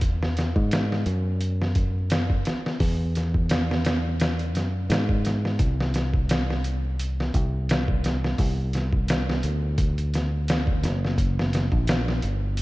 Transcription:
Already playing: fingered electric bass E2
0.01 kick, closed hi-hat
0.23 snare
0.37 snare, closed hi-hat
0.56 fingered electric bass G#2, kick
0.71 snare, closed hi-hat
0.92 snare
1.06 fingered electric bass F#2, closed hi-hat
1.41 closed hi-hat
1.62 snare
1.75 kick, closed hi-hat
2.10 snare, closed hi-hat
2.30 kick
2.45 snare, closed hi-hat
2.66 snare
2.80 fingered electric bass E2, kick, open hi-hat
3.15 snare, closed hi-hat
3.34 kick
3.49 snare, closed hi-hat
3.71 snare
3.85 snare, closed hi-hat
4.20 snare, closed hi-hat
4.39 closed hi-hat
4.55 fingered electric bass F#2, snare, closed hi-hat
4.90 fingered electric bass G#2, snare, closed hi-hat
5.09 kick
5.25 snare, closed hi-hat
5.45 snare
5.59 fingered electric bass C2, kick, closed hi-hat
5.80 snare
5.94 snare, closed hi-hat
6.14 kick
6.29 snare, closed hi-hat
6.50 snare
6.64 closed hi-hat
6.99 closed hi-hat
7.20 snare
7.34 fingered electric bass C2, kick, closed hi-hat
7.69 snare, closed hi-hat
7.88 kick
8.04 snare, closed hi-hat
8.24 snare
8.38 fingered electric bass C2, kick, open hi-hat
8.73 snare, closed hi-hat
8.93 kick
9.08 snare, closed hi-hat
9.29 snare
9.43 fingered electric bass D2, closed hi-hat
9.78 kick, closed hi-hat
9.98 closed hi-hat
10.14 snare, closed hi-hat
10.48 snare, closed hi-hat
10.67 kick
10.83 fingered electric bass F#1, snare, closed hi-hat
11.05 snare
11.18 kick, closed hi-hat
11.39 snare
11.53 snare, closed hi-hat
11.72 fingered electric bass A#1, kick
11.87 snare, closed hi-hat
12.08 snare
12.22 fingered electric bass G1, closed hi-hat
12.57 closed hi-hat

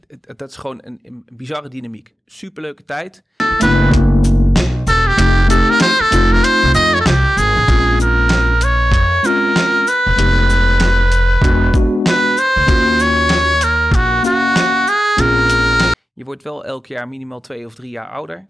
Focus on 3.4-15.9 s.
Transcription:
Already playing: muted trumpet A4
3.50 muted upright bass stroke
3.60 upright bass F#1, tine electric piano A3 B3 D4 E4, muted trumpet B4, closed hi-hat, shaker
3.92 kick, closed hi-hat
4.24 shaker
4.55 upright bass B1, snare, closed hi-hat
4.87 upright bass E1, muted trumpet A4, shaker
5.07 muted trumpet G4
5.17 upright bass F1, tine electric piano A3 C4 D#4 G4, closed hi-hat
5.48 tine electric piano A3 C4 D#4 G4, muted trumpet A4, closed hi-hat, shaker
5.70 muted trumpet A#4
5.80 muted trumpet C5, snare, closed hi-hat
6.00 muted trumpet A4, muted upright bass stroke
6.11 upright bass F1, tine electric piano A3 C4 D#4 F4, closed hi-hat, shaker
6.33 muted trumpet A#4
6.44 muted trumpet C5, closed hi-hat
6.63 upright bass C2
6.74 upright bass F2, muted trumpet D#5, shaker
6.94 muted trumpet C#5
7.01 muted trumpet A4
7.06 upright bass C2, muted trumpet G4, snare, closed hi-hat
7.37 upright bass G#1, muted trumpet G#4, shaker
7.56 upright bass A1
7.67 upright bass A#1, tine electric piano G#3 C4 C#4 F4, kick, closed hi-hat
8.00 muted trumpet A#4, shaker
8.29 snare, closed hi-hat
8.61 muted trumpet C#5, closed hi-hat, shaker
8.91 upright bass F2, kick, closed hi-hat
9.23 tine electric piano G#3 C4 C#4 F4, muted trumpet A#4, shaker
9.56 snare, closed hi-hat
9.87 muted trumpet B4, shaker
10.06 upright bass E1
10.16 upright bass F1, tine electric piano G#3 B3 D#4 G4, closed hi-hat
10.50 shaker
10.80 snare, closed hi-hat
11.12 closed hi-hat, shaker
11.42 upright bass E1, tine electric piano G#3 B3 D4 F#4, kick, closed hi-hat
11.73 tine electric piano G#3 B3 D4 F#4, kick, shaker
12.06 muted trumpet B4, snare, closed hi-hat
12.37 muted trumpet C5, shaker
12.56 upright bass D2
12.67 upright bass D#2, tine electric piano A#3 C#4 F4 F#4, kick, closed hi-hat
13.00 muted trumpet C#5, shaker
13.29 snare, closed hi-hat
13.61 muted trumpet A#4, closed hi-hat, shaker
13.91 upright bass A#1, muted trumpet F#4, kick, closed hi-hat
14.23 tine electric piano A#3 C#4 F#4 F5, muted trumpet F#4, shaker
14.56 snare, closed hi-hat
14.87 muted trumpet G#4, shaker
15.17 upright bass A#1, tine electric piano C4 C#4 F4 G#4, muted trumpet A#4, closed hi-hat
15.50 closed hi-hat, shaker
15.80 snare, closed hi-hat

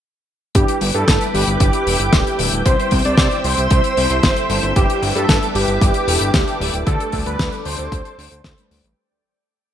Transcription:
0.55 analog synth bass G1, analog polysynth G3 D4 E4 B4, analog synth lead G4, string machine B4 E5 G5 D6, kick, closed hi-hat
0.68 closed hi-hat
0.81 analog synth bass G1, open hi-hat
0.94 analog synth bass G2, analog synth lead A4, closed hi-hat
1.08 analog synth bass G1, kick, snare, closed hi-hat
1.21 closed hi-hat
1.34 analog synth bass G1, analog synth lead G4, open hi-hat
1.47 analog synth bass G1, closed hi-hat
1.60 analog synth bass G1, kick, closed hi-hat
1.73 closed hi-hat
1.87 analog synth bass E1, analog polysynth G3 D4 E4 A4, open hi-hat
2.00 analog synth bass G1, closed hi-hat
2.13 analog synth bass D1, kick, snare, closed hi-hat
2.27 closed hi-hat
2.39 analog synth bass D1, analog polysynth G3 D4 E4 A4, open hi-hat
2.52 analog synth bass D1, closed hi-hat
2.66 analog synth bass C2, analog polysynth G3 C4 E4 C5, analog synth lead C5, string machine C5 E6, kick, closed hi-hat
2.79 closed hi-hat
2.91 analog synth bass C2, kick, open hi-hat
3.05 analog synth bass C2, analog synth lead D5, closed hi-hat
3.18 analog synth bass C2, kick, snare, closed hi-hat
3.31 closed hi-hat
3.44 analog synth bass C2, analog synth lead C5, open hi-hat
3.57 analog synth bass C2, closed hi-hat
3.70 analog synth bass C2, kick, closed hi-hat
3.84 closed hi-hat
3.97 analog synth bass C2, analog polysynth G3 C4 E4 A4, open hi-hat
4.10 analog synth bass C2, closed hi-hat
4.23 analog synth bass G1, kick, snare, closed hi-hat
4.36 closed hi-hat
4.50 analog synth bass G1, analog polysynth G3 C4 E4 A4, open hi-hat
4.63 analog synth bass G1, closed hi-hat
4.76 analog synth bass G1, analog polysynth G3 D4 E4 B4, analog synth lead G4, string machine B4 D6, kick, closed hi-hat
4.90 closed hi-hat
5.02 analog synth bass G1, open hi-hat
5.16 analog synth bass G2, analog synth lead A4, closed hi-hat
5.29 analog synth bass G1, kick, snare, closed hi-hat
5.43 closed hi-hat
5.55 analog synth bass G1, analog synth lead G4, open hi-hat
5.68 analog synth bass G1, closed hi-hat
5.81 analog synth bass G1, kick, closed hi-hat
5.94 closed hi-hat
6.08 analog synth bass E1, analog polysynth G3 D4 E4 A4, open hi-hat
6.21 analog synth bass G1, closed hi-hat
6.34 analog synth bass D1, kick, snare, closed hi-hat
6.48 closed hi-hat
6.60 analog synth bass D1, analog polysynth G3 D4 E4 A4, open hi-hat
6.74 analog synth bass D1, closed hi-hat
6.87 analog synth bass D2, analog polysynth G3 A3 D4 A4, string machine A4 D5, analog synth lead A4, kick, closed hi-hat
7.00 closed hi-hat
7.12 analog synth bass D2, kick, open hi-hat
7.26 analog synth bass D2, analog synth lead B4, closed hi-hat
7.39 analog synth bass D2, kick, snare, closed hi-hat
7.52 closed hi-hat
7.65 analog synth bass D2, analog synth lead C5, open hi-hat
7.78 analog synth bass D2, closed hi-hat
7.92 analog synth bass D2, kick, closed hi-hat
8.05 closed hi-hat
8.18 analog synth bass D2, open hi-hat
8.31 analog synth bass D2, closed hi-hat
8.44 analog synth bass D2, kick, snare, closed hi-hat
8.58 analog polysynth G3 A3 D4 B4, closed hi-hat
8.71 analog synth bass D2, open hi-hat
8.84 analog synth bass A1, closed hi-hat

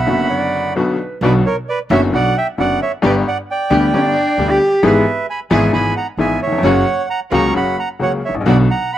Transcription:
Already playing: clarinet E5, bandoneon F#5 B5
0.06 upright bass F#1, upright piano F#1 F#2 D3 F#3 B3 F#4, string section B3 D4 F#4
0.30 clarinet D5
0.76 upright piano B1 B2 D3 F#3 B3 F#4, string section B3 D4 F#4, clarinet B4
1.21 upright bass B1, upright piano B1 B2 D3 F#3 B3 F#4, string section B3 D4 F#4, bandoneon B4 D5
1.46 bandoneon A#4 C#5
1.69 bandoneon B4 D5
1.90 upright bass F#1, upright piano F#1 F#2 D3 F#3 B3 F#4, string section B3 D4 F#4, bandoneon C#5 E5
2.13 upright piano B1 B2 D3 F#3 B3 F#4, upright bass B1, string section B3 D4 F#4, bandoneon D5 F#5
2.37 bandoneon E5 G5
2.58 upright bass F#1, upright piano F#1 F#2 D3 F#3 B3 F#4, string section B3 D4 F#4, bandoneon D5 F#5
2.82 bandoneon C#5 E5
3.02 upright piano G1 G2 D3 G3 B3 G4, upright bass G1, string section B3 D4 G4, bandoneon B4 D5
3.28 bandoneon D5 F#5
3.51 bandoneon D5 G5
3.70 upright bass D2, upright piano D2 D3 G3 B3 G4, string section B3 D4 G4
3.93 upright bass G1, upright piano G1 G2 D3 G3 B3 G4, string section B3 D4 G4, cello C#4
4.05 cello D4
4.38 upright bass D2, upright piano D2 D3 G3 B3 G4, string section B3 D4 G4
4.50 cello G4
4.83 upright bass G#1, upright piano G#1 G#2 E3 G#3 B3 G#4, string section B3 E4 G#4, bandoneon B4 E5
5.30 bandoneon G#5 B5
5.50 upright piano G#1 G#2 E3 G#3 B3 G#4, upright bass G#1, string section B3 E4 G#4, bandoneon E5 G#5
5.73 upright piano G#1 G#2 E3 G#3 B3 G#4, upright bass G#1, string section B3 E4 G#4, bandoneon G#5 B5
5.97 bandoneon F#5 A#5
6.17 upright bass G#1, upright piano G#1 G#2 E3 G#3 B3 G#4, string section B3 E4 G#4, bandoneon E5 G#5
6.42 bandoneon C#5 E5
6.47 upright piano D#2
6.52 upright piano E2
6.58 upright piano F2
6.63 upright bass F#1, upright piano F#2 C#3 F#3 A#3 F#4, string section A#3 C#4 F#4, bandoneon C#5 F#5
7.10 bandoneon F#5 A#5
7.31 upright bass C#2, upright piano C#2 C#3 F#3 A#3 F#4, string section A#3 C#4 F#4, bandoneon A#5 C#6
7.54 upright bass F#1, upright piano F#2 C#3 F#3 A#3 F#4, string section A#3 C#4 F#4, bandoneon F#5 B5
7.79 bandoneon F#5 A#5
7.99 upright piano C#2 C#3 F#3 A#3 F#4, upright bass C#2, string section A#3 C#4 F#4, bandoneon C#5 F#5
8.25 bandoneon C#5 E5
8.29 upright piano G#1, upright bass G#1
8.35 upright piano A1, upright bass A1
8.41 upright piano A#1, upright bass A#1
8.45 upright bass B1, upright piano B1 B2 D3 F#3 B3 F#4, string section B3 D4 F#4, bandoneon D5 F#5
8.71 bandoneon F#5 A#5
8.93 bandoneon F#5 B5

